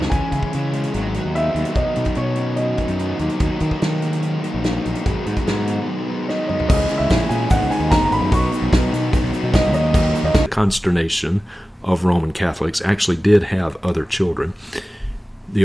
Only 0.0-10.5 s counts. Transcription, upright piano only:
0, 0, Header, 1, 2, 480
1, 0, Start_track
1, 0, Key_signature, 5, "minor"
1, 0, Tempo, 411523
1, 132, Time_signature, 4, 2, 24, 8
1, 6852, Tempo, 406229
1, 12270, End_track
2, 0, Start_track
2, 0, Title_t, "Upright piano"
2, 0, Program_c, 0, 0
2, 115, Note_on_c, 0, 80, 88
2, 1036, Note_off_c, 0, 80, 0
2, 1578, Note_on_c, 0, 76, 104
2, 2022, Note_off_c, 0, 76, 0
2, 2057, Note_on_c, 0, 75, 88
2, 2528, Note_on_c, 0, 73, 80
2, 2550, Note_off_c, 0, 75, 0
2, 2987, Note_on_c, 0, 75, 76
2, 3026, Note_off_c, 0, 73, 0
2, 3675, Note_off_c, 0, 75, 0
2, 7336, Note_on_c, 0, 75, 73
2, 7547, Note_off_c, 0, 75, 0
2, 7565, Note_on_c, 0, 75, 70
2, 7794, Note_off_c, 0, 75, 0
2, 7811, Note_on_c, 0, 75, 83
2, 8155, Note_on_c, 0, 76, 89
2, 8187, Note_off_c, 0, 75, 0
2, 8526, Note_on_c, 0, 80, 85
2, 8539, Note_off_c, 0, 76, 0
2, 8756, Note_off_c, 0, 80, 0
2, 8781, Note_on_c, 0, 78, 92
2, 9018, Note_on_c, 0, 80, 85
2, 9028, Note_off_c, 0, 78, 0
2, 9253, Note_on_c, 0, 82, 111
2, 9267, Note_off_c, 0, 80, 0
2, 9405, Note_off_c, 0, 82, 0
2, 9423, Note_on_c, 0, 82, 76
2, 9492, Note_off_c, 0, 82, 0
2, 9508, Note_on_c, 0, 83, 101
2, 9750, Note_on_c, 0, 85, 102
2, 9751, Note_off_c, 0, 83, 0
2, 10417, Note_off_c, 0, 85, 0
2, 11177, Note_on_c, 0, 75, 82
2, 11406, Note_off_c, 0, 75, 0
2, 11423, Note_on_c, 0, 75, 100
2, 11977, Note_off_c, 0, 75, 0
2, 12022, Note_on_c, 0, 75, 85
2, 12270, Note_off_c, 0, 75, 0
2, 12270, End_track
0, 0, End_of_file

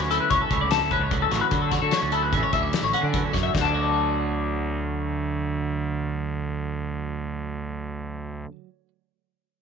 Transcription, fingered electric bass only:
0, 0, Header, 1, 2, 480
1, 0, Start_track
1, 0, Key_signature, 2, "major"
1, 0, Tempo, 406780
1, 1788, Time_signature, 5, 2, 24, 8
1, 11340, End_track
2, 0, Start_track
2, 0, Title_t, "Fingered electric bass"
2, 0, Program_c, 0, 33
2, 0, Note_on_c, 0, 38, 84
2, 212, Note_off_c, 0, 38, 0
2, 361, Note_on_c, 0, 37, 80
2, 469, Note_off_c, 0, 37, 0
2, 596, Note_on_c, 0, 37, 79
2, 928, Note_off_c, 0, 37, 0
2, 940, Note_on_c, 0, 38, 72
2, 1165, Note_off_c, 0, 38, 0
2, 1172, Note_on_c, 0, 37, 98
2, 1514, Note_off_c, 0, 37, 0
2, 1547, Note_on_c, 0, 33, 94
2, 1659, Note_off_c, 0, 33, 0
2, 1787, Note_on_c, 0, 50, 94
2, 2122, Note_off_c, 0, 50, 0
2, 2145, Note_on_c, 0, 50, 83
2, 2257, Note_off_c, 0, 50, 0
2, 2389, Note_on_c, 0, 38, 81
2, 2746, Note_on_c, 0, 33, 100
2, 2764, Note_off_c, 0, 38, 0
2, 2857, Note_off_c, 0, 33, 0
2, 2982, Note_on_c, 0, 38, 90
2, 3207, Note_off_c, 0, 38, 0
2, 3337, Note_on_c, 0, 33, 68
2, 3453, Note_off_c, 0, 33, 0
2, 3575, Note_on_c, 0, 50, 88
2, 3803, Note_off_c, 0, 50, 0
2, 3946, Note_on_c, 0, 42, 70
2, 4169, Note_off_c, 0, 42, 0
2, 4181, Note_on_c, 0, 38, 77
2, 9963, Note_off_c, 0, 38, 0
2, 11340, End_track
0, 0, End_of_file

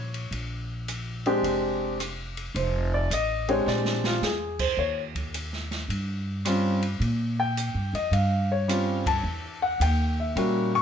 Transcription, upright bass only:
0, 0, Header, 1, 2, 480
1, 0, Start_track
1, 0, Tempo, 557621
1, 280, Time_signature, 4, 2, 24, 8
1, 9313, End_track
2, 0, Start_track
2, 0, Title_t, "Upright bass"
2, 0, Program_c, 0, 32
2, 0, Note_on_c, 0, 34, 72
2, 242, Note_off_c, 0, 34, 0
2, 266, Note_on_c, 0, 34, 61
2, 1197, Note_off_c, 0, 34, 0
2, 1229, Note_on_c, 0, 29, 66
2, 2158, Note_off_c, 0, 29, 0
2, 2191, Note_on_c, 0, 29, 74
2, 2640, Note_off_c, 0, 29, 0
2, 2670, Note_on_c, 0, 33, 71
2, 3119, Note_off_c, 0, 33, 0
2, 3151, Note_on_c, 0, 34, 72
2, 3600, Note_off_c, 0, 34, 0
2, 3628, Note_on_c, 0, 40, 61
2, 4078, Note_off_c, 0, 40, 0
2, 4107, Note_on_c, 0, 39, 66
2, 5037, Note_off_c, 0, 39, 0
2, 5065, Note_on_c, 0, 43, 60
2, 5996, Note_off_c, 0, 43, 0
2, 6025, Note_on_c, 0, 46, 70
2, 6636, Note_off_c, 0, 46, 0
2, 6666, Note_on_c, 0, 43, 52
2, 6820, Note_off_c, 0, 43, 0
2, 6829, Note_on_c, 0, 41, 60
2, 6978, Note_off_c, 0, 41, 0
2, 6983, Note_on_c, 0, 43, 62
2, 7916, Note_off_c, 0, 43, 0
2, 7948, Note_on_c, 0, 40, 64
2, 8399, Note_off_c, 0, 40, 0
2, 8435, Note_on_c, 0, 39, 73
2, 8883, Note_off_c, 0, 39, 0
2, 8914, Note_on_c, 0, 46, 63
2, 9313, Note_off_c, 0, 46, 0
2, 9313, End_track
0, 0, End_of_file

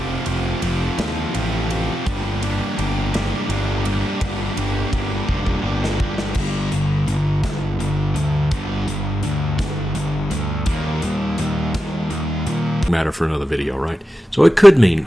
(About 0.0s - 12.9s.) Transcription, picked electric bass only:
0, 0, Header, 1, 2, 480
1, 0, Start_track
1, 0, Key_signature, -2, "minor"
1, 0, Tempo, 719424
1, 1368, Time_signature, 6, 3, 24, 8
1, 8596, End_track
2, 0, Start_track
2, 0, Title_t, "Picked electric bass"
2, 0, Program_c, 0, 34
2, 0, Note_on_c, 0, 29, 88
2, 108, Note_off_c, 0, 29, 0
2, 175, Note_on_c, 0, 29, 84
2, 351, Note_off_c, 0, 29, 0
2, 414, Note_on_c, 0, 29, 96
2, 590, Note_off_c, 0, 29, 0
2, 656, Note_on_c, 0, 39, 99
2, 831, Note_off_c, 0, 39, 0
2, 901, Note_on_c, 0, 33, 90
2, 1252, Note_off_c, 0, 33, 0
2, 1379, Note_on_c, 0, 31, 99
2, 1731, Note_off_c, 0, 31, 0
2, 1857, Note_on_c, 0, 31, 93
2, 2210, Note_off_c, 0, 31, 0
2, 2327, Note_on_c, 0, 31, 81
2, 2683, Note_off_c, 0, 31, 0
2, 2811, Note_on_c, 0, 31, 101
2, 2987, Note_off_c, 0, 31, 0
2, 3049, Note_on_c, 0, 31, 92
2, 3226, Note_off_c, 0, 31, 0
2, 3285, Note_on_c, 0, 31, 81
2, 3463, Note_off_c, 0, 31, 0
2, 3525, Note_on_c, 0, 29, 101
2, 3704, Note_off_c, 0, 29, 0
2, 3757, Note_on_c, 0, 31, 93
2, 4235, Note_off_c, 0, 31, 0
2, 4238, Note_on_c, 0, 31, 78
2, 4472, Note_off_c, 0, 31, 0
2, 4481, Note_on_c, 0, 31, 85
2, 4712, Note_off_c, 0, 31, 0
2, 4716, Note_on_c, 0, 31, 87
2, 4951, Note_off_c, 0, 31, 0
2, 4958, Note_on_c, 0, 31, 89
2, 5184, Note_off_c, 0, 31, 0
2, 5188, Note_on_c, 0, 31, 89
2, 5427, Note_off_c, 0, 31, 0
2, 5435, Note_on_c, 0, 38, 90
2, 5671, Note_off_c, 0, 38, 0
2, 5680, Note_on_c, 0, 31, 90
2, 5914, Note_off_c, 0, 31, 0
2, 5920, Note_on_c, 0, 31, 80
2, 6147, Note_off_c, 0, 31, 0
2, 6151, Note_on_c, 0, 38, 79
2, 6389, Note_off_c, 0, 38, 0
2, 6397, Note_on_c, 0, 31, 96
2, 6632, Note_off_c, 0, 31, 0
2, 6636, Note_on_c, 0, 31, 76
2, 6871, Note_off_c, 0, 31, 0
2, 6875, Note_on_c, 0, 38, 88
2, 7111, Note_off_c, 0, 38, 0
2, 7119, Note_on_c, 0, 39, 79
2, 7353, Note_off_c, 0, 39, 0
2, 7357, Note_on_c, 0, 39, 99
2, 7590, Note_off_c, 0, 39, 0
2, 7594, Note_on_c, 0, 39, 89
2, 7830, Note_off_c, 0, 39, 0
2, 7834, Note_on_c, 0, 39, 89
2, 8070, Note_off_c, 0, 39, 0
2, 8075, Note_on_c, 0, 39, 90
2, 8311, Note_off_c, 0, 39, 0
2, 8316, Note_on_c, 0, 46, 99
2, 8552, Note_off_c, 0, 46, 0
2, 8558, Note_on_c, 0, 39, 89
2, 8596, Note_off_c, 0, 39, 0
2, 8596, End_track
0, 0, End_of_file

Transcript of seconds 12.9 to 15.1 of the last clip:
matter for another video, right? So it could mean